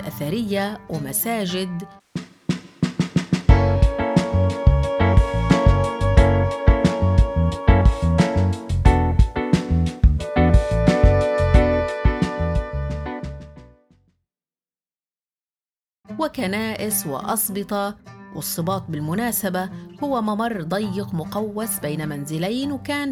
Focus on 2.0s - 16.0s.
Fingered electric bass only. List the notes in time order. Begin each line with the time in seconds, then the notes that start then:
3.49 F#1
4.00 muted fingered electric bass stroke
4.17 muted fingered electric bass stroke
4.33 F#2
4.67 C#2
5.00 F#2
5.34 A1
5.50 muted fingered electric bass stroke
5.66 F#1
6.01 G1
6.18 F#1
6.68 muted fingered electric bass stroke
6.85 muted fingered electric bass stroke
7.02 F#2
7.36 E2
7.52 muted fingered electric bass stroke
7.69 F#2
8.02 E2
8.36 F#2
8.70 F1
8.86 E1
9.37 muted fingered electric bass stroke
9.54 muted fingered electric bass stroke
9.70 E2
10.04 D2
10.37 E2
10.71 A1
11.04 F#1
11.39 F1
11.54 E1
12.05 muted fingered electric bass stroke
12.23 muted fingered electric bass stroke
12.39 E2
12.73 C#2
12.91 D2
13.24 C#2
13.40 D2
13.57 B1
13.91 F#1
14.07 F1